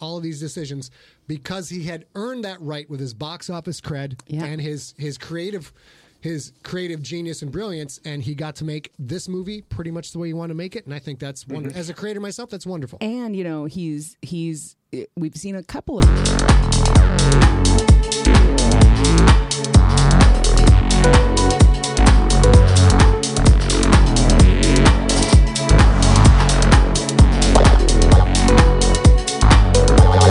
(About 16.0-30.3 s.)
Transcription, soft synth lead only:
21.04 B4
21.37 B4
22.43 B4
22.53 B4
23.00 A4
23.13 A4
28.48 B4
29.75 B4
29.88 B4
29.98 A4

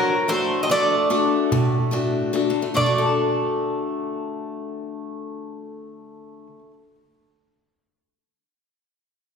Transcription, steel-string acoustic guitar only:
Already playing: A2 F#3 D4 F#4
0.28 A3 D4 F#4
0.70 D3
1.10 A3 D4 F#4
1.52 A2
1.91 A3 D4 F#4
2.33 A3 D4 F#4
2.50 D3
2.62 A3
2.74 D4
2.86 F#4
2.98 A4

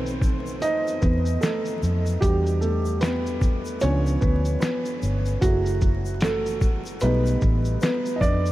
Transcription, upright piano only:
Already playing: D#3 A3 B3 C4 A4 B4 C5
0.62 D#4 D#5
1.01 B3 B4
1.41 A3 A4
2.21 G3 D4 F#4 G4
2.61 A3 A4
3.01 B3 B4
3.81 F3 B3 C#4 D4 C#5
4.21 B3 B4
4.60 B3 B4
5.41 F#3 A3 E4 F#4 G#4
6.22 A3 A4
7.02 G3 A3 B3 D#4 B4
7.82 B3 B4
8.16 D#5
8.21 D4 D5

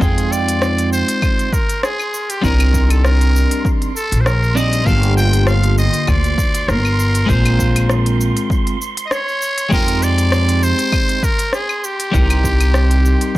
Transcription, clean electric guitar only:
0.00 G#3 C4 D#4 F4 G5
2.42 G3 C4 D4 D#4
2.46 A#4
4.55 G3 C4 D4 D#4 D5
4.84 D3 A#3 F4 G4 A4
7.26 G#3 C4 F4 A#4
9.70 G#3 C4 D#4 G4
12.12 G3 C4 D#4
12.16 A#4

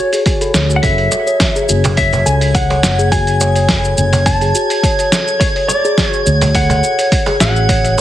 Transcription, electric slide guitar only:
Already playing: C#5
0.76 F#5
0.83 E5
1.97 E5
2.26 G#5
2.55 F#5
3.12 G#5
4.26 A5
5.40 C#5
5.68 D5
6.07 C#5
6.55 F#5
7.41 F#5

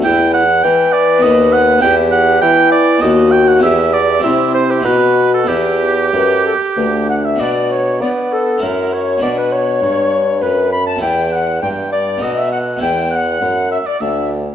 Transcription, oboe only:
0.04 G5
0.34 F#5
0.63 G5
0.93 D5
1.23 D#5
1.53 F#5
1.82 G5
2.12 F#5
2.42 G5
2.72 D5
3.02 D#5
3.31 G5
3.48 F#5
3.63 E5
3.93 D5
4.24 E5
4.54 C5
4.71 G4
4.85 B4
5.34 A4
5.48 G4
7.09 F#5
7.25 E5
7.40 D5
7.71 C#5
8.02 D5
8.32 A4
8.62 A#4
8.93 C#5
9.22 D5
9.37 B4
9.52 C#5
10.42 B4
10.72 B5
10.87 A5
11.02 G5
11.32 F#5
11.62 G5
11.92 D5
12.22 D#5
12.37 E5
12.52 F#5
12.82 G5
13.10 F#5
13.71 E5
13.86 D5
14.01 E5

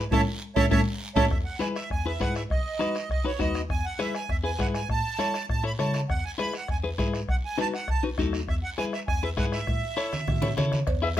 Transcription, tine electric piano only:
0.11 A2
0.56 A2
0.71 A2
1.16 A2
1.31 E2
1.91 E2
2.21 G#2
2.50 B1
3.10 B1
3.40 D#2
3.70 E2
4.29 E2
4.59 G#2
4.89 A2
5.49 A2
5.79 C#3
6.09 E2
6.69 E2
6.98 G#2
7.28 B1
7.88 B1
8.18 D#2
8.48 E2
9.08 E2
9.38 G#2
9.67 A2
10.28 A2
10.57 C#3
10.87 E2

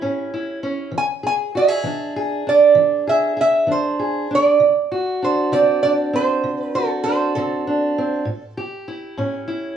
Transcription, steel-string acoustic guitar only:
Already playing: E4 G4
0.01 A2 C#4
0.34 E4
0.63 C#4
0.92 E3
1.23 G#4
1.55 F#4
1.68 G#4
1.84 E3 D4
2.16 G#4
2.47 D4
2.75 E3
3.07 G#4
3.37 G#4
3.67 E3 D4
3.99 G#4
4.31 D4
4.60 D3
4.92 F#4
5.22 D4
5.52 D3 C4
5.85 D4
6.13 C4
6.44 D3
6.75 F#4
7.06 D4
7.37 D3 C4
7.67 D4
7.98 C4
8.25 A2
8.57 G4
8.88 E4
9.18 A2 C#4
9.48 E4

